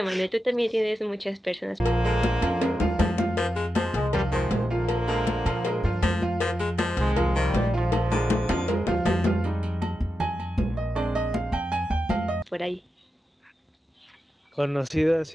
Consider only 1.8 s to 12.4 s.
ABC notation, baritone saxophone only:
X:1
M:4/4
L:1/8
Q:1/4=158
K:Fdor
V:1 name="Baritone saxophone" clef=bass
z D,4- D, F,2 | F, A, F,3 E,3 | z D,4- D, F,2 | F, A, F,3 E,3 |
z D,4- D, F,2 | z8 | z8 |]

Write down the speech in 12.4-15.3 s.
por ahí. Conocidas